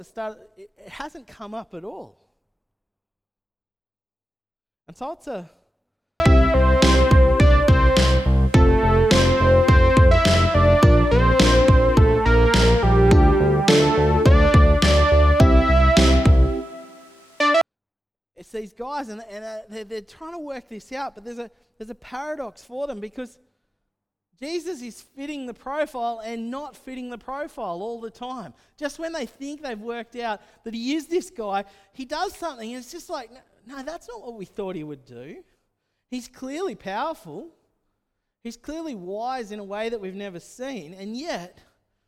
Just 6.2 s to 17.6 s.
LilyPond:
<<
  \new Staff \with { instrumentName = "Analog synth lead" } { \time 4/4 \key c \mixolydian \tempo 4 = 105 e''8 c''4. d''8 c''4 r8 | a'4 c''4 c''8. e''8. d''8~ | d''8 c''4. a'8 bes'4 g'8~ | g'4 a'4 d''4 d''4 |
e''2 r4. d''16 e''16 | }
  \new Staff \with { instrumentName = "FM electric piano" } { \time 4/4 \key c \mixolydian <c' e' g'>8 r8 <c' e' g'>4 r2 | <c' f' a'>8 r8 <c' f' c''>4 r2 | <d' f' bes'>8 r8 <d' f' bes'>4 r2 | <d' f' a'>8 r8 <d' f' a'>4 r2 |
<c' e' g'>8 r8 <c' e' g'>4 r2 | }
  \new Staff \with { instrumentName = "Analog synth bass" } { \clef bass \time 4/4 \key c \mixolydian c,8 c,8 c,8 c,8 c,8 c,8 c,8 c,8 | f,,8 f,,8 f,,8 f,,8 f,,8 f,,8 f,,8 f,,8 | bes,,8 bes,,8 bes,,8 bes,,8 bes,,8 bes,,8 bes,,8 bes,,8 | d,8 d,8 d,8 d,8 d,8 d,8 d,8 d,8 |
c,8 c,8 c,8 c,8 r2 | }
  \new DrumStaff \with { instrumentName = "Drums" } \drummode { \time 4/4 bd4 sn8 bd8 bd8 bd8 sn4 | bd4 sn4 bd8 bd8 sn4 | bd4 sn8 bd8 bd4 sn4 | bd4 sn4 bd8 bd8 sn4 |
bd4 sn8 bd8 r4 r4 | }
>>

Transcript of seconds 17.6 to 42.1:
it's these guys, and, and uh, they're, they're trying to work this out, but there's a, there's a paradox for them because Jesus is fitting the profile and not fitting the profile all the time. Just when they think they've worked out that he is this guy, he does something, and it's just like, no, that's not what we thought he would do. He's clearly powerful, he's clearly wise in a way that we've never seen, and yet